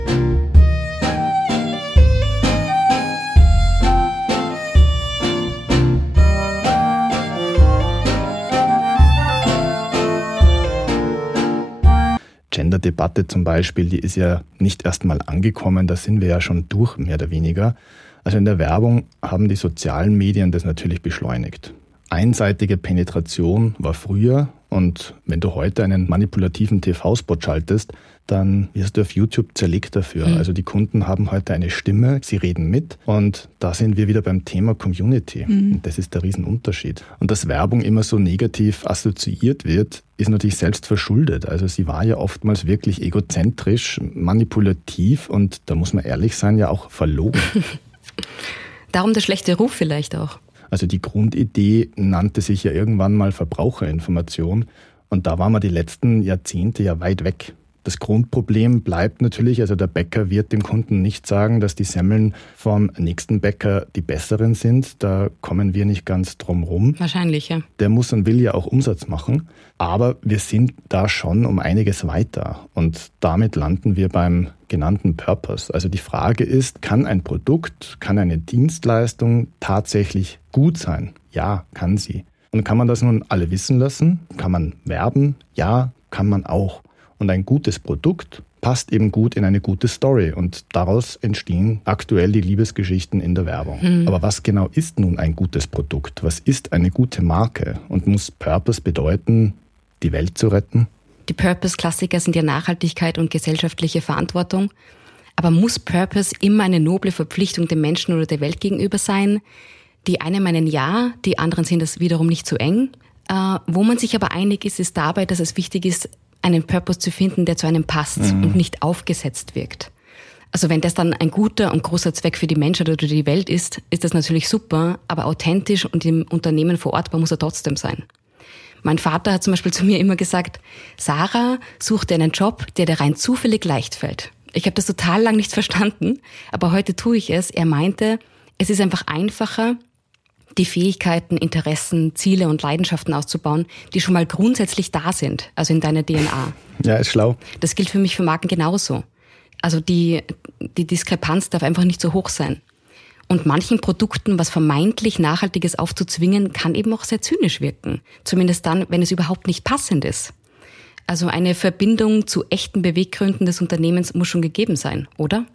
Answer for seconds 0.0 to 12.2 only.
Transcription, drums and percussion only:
0.07 snare medium
0.07 closed hi-hat soft
0.54 kick medium
0.54 closed hi-hat soft
1.02 snare medium
1.02 closed hi-hat soft
1.49 snare medium
1.49 closed hi-hat soft
1.96 kick medium
1.96 closed hi-hat soft
2.43 snare medium
2.43 closed hi-hat soft
2.90 snare medium
2.90 closed hi-hat medium
3.36 kick medium
3.36 closed hi-hat soft
3.83 snare medium
3.83 closed hi-hat soft
4.29 snare medium
4.29 closed hi-hat soft
4.75 kick medium
4.75 closed hi-hat soft
5.22 snare medium
5.22 closed hi-hat soft
5.70 snare medium
5.70 closed hi-hat soft
6.16 kick medium
6.16 closed hi-hat soft
6.64 snare medium
6.64 closed hi-hat soft
7.11 snare medium
7.11 closed hi-hat soft
7.58 kick medium
7.58 closed hi-hat soft
8.05 snare medium
8.05 closed hi-hat soft
8.51 snare medium
8.51 closed hi-hat soft
8.99 kick medium
8.99 closed hi-hat soft
9.46 snare medium
9.46 closed hi-hat soft
9.93 snare medium
9.93 closed hi-hat soft
10.40 kick medium
10.40 closed hi-hat soft
10.87 snare medium
10.87 closed hi-hat soft
11.35 snare medium
11.35 closed hi-hat soft
11.83 kick medium
11.83 closed hi-hat soft

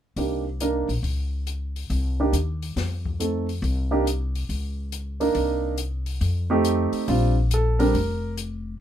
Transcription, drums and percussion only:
0.17 open hi-hat soft
0.60 closed hi-hat soft
0.89 open hi-hat soft
1.04 open hi-hat soft
1.47 closed hi-hat soft
1.76 open hi-hat soft
1.90 open hi-hat soft
2.33 closed hi-hat soft
2.62 open hi-hat soft
2.77 snare soft
2.77 open hi-hat soft
3.06 kick soft
3.20 closed hi-hat soft
3.49 open hi-hat soft
3.64 open hi-hat soft
4.07 closed hi-hat soft
4.35 open hi-hat soft
4.50 open hi-hat soft
4.92 closed hi-hat soft
5.21 open hi-hat soft
5.35 open hi-hat soft
5.78 closed hi-hat soft
6.06 open hi-hat soft
6.21 open hi-hat soft
6.65 closed hi-hat soft
6.93 open hi-hat soft
7.08 open hi-hat soft
7.51 closed hi-hat medium
7.80 open hi-hat soft
7.95 open hi-hat soft
8.37 closed hi-hat soft

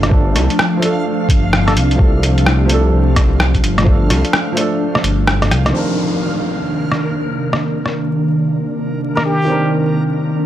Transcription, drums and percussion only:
0.03 cross-stick medium
0.03 closed hi-hat soft
0.11 kick loud
0.36 cross-stick soft
0.36 closed hi-hat medium
0.50 closed hi-hat soft
0.59 cross-stick loud
0.82 closed hi-hat soft
1.29 kick loud
1.29 closed hi-hat soft
1.53 cross-stick medium
1.68 cross-stick soft
1.68 closed hi-hat soft
1.77 closed hi-hat medium
1.91 closed hi-hat soft
1.99 kick loud
2.23 closed hi-hat medium
2.38 closed hi-hat soft
2.46 cross-stick medium
2.70 closed hi-hat medium
3.16 kick loud
3.16 cross-stick soft
3.16 closed hi-hat soft
3.40 cross-stick loud
3.54 kick medium
3.54 closed hi-hat soft
3.64 closed hi-hat medium
3.78 cross-stick medium
3.78 closed hi-hat soft
3.87 kick loud
4.10 cross-stick soft
4.10 closed hi-hat medium
4.25 closed hi-hat soft
4.33 cross-stick loud
4.57 closed hi-hat medium
4.95 cross-stick medium
5.04 closed hi-hat medium
5.27 cross-stick loud
5.42 cross-stick medium
5.42 closed hi-hat soft
5.51 cross-stick medium
5.51 closed hi-hat medium
5.66 cross-stick medium
5.66 closed hi-hat soft
6.92 cross-stick soft
7.53 cross-stick medium
7.86 cross-stick soft
9.17 cross-stick soft

